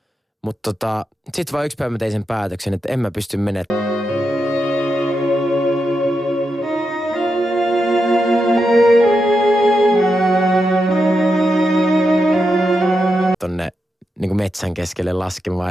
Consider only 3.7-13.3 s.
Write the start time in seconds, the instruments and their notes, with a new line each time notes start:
Already playing: cello G#2, viola F#4, violin C5 D#5
4.07 cello C#3, viola F4, violin C#5 D#5
5.12 violin C#5
6.64 cello D#4, violin D#5
7.13 viola A#3, cello F4, violin C#5 F5
8.57 cello A#4, violin A#5
9.03 cello G#4, violin G#5
9.99 viola F#3, cello F#4, violin F#5
10.91 cello D#4, violin D#5
12.33 cello F4, violin F5
12.81 cello F#4, violin C5 F#5